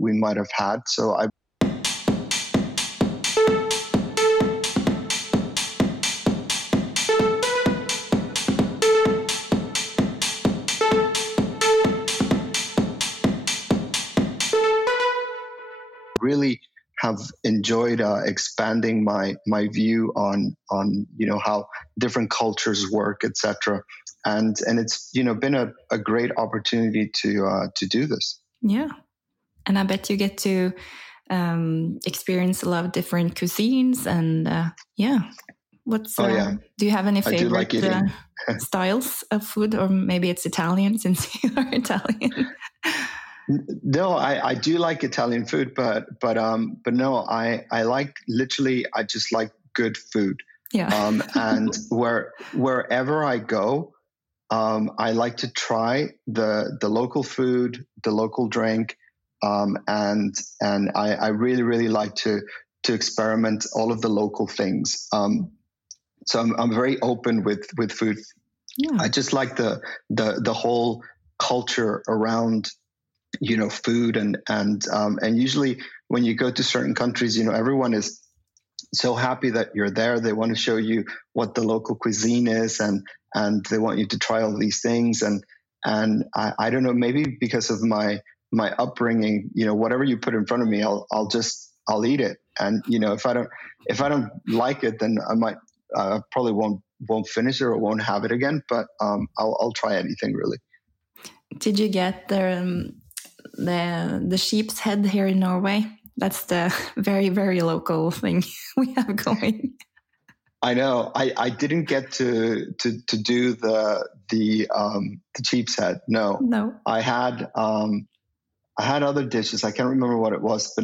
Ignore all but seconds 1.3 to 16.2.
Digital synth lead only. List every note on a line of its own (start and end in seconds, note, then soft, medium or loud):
3.37 3.44 A4 medium
3.47 3.55 A4 medium
4.17 4.25 A4 medium
4.30 4.37 A4 medium
7.09 7.16 A4 medium
7.19 7.28 A4 medium
7.43 7.51 B4 medium
7.55 7.62 B4 medium
8.82 8.90 A4 medium
8.95 9.02 A4 medium
10.81 10.88 A4 medium
10.91 11.00 A4 medium
11.61 11.69 A4 medium
11.74 11.81 A4 medium
14.53 14.60 A4 medium
14.64 14.72 A4 medium
14.87 14.95 B4 medium
15.00 15.06 B4 medium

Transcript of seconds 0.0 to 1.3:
we might have had. So I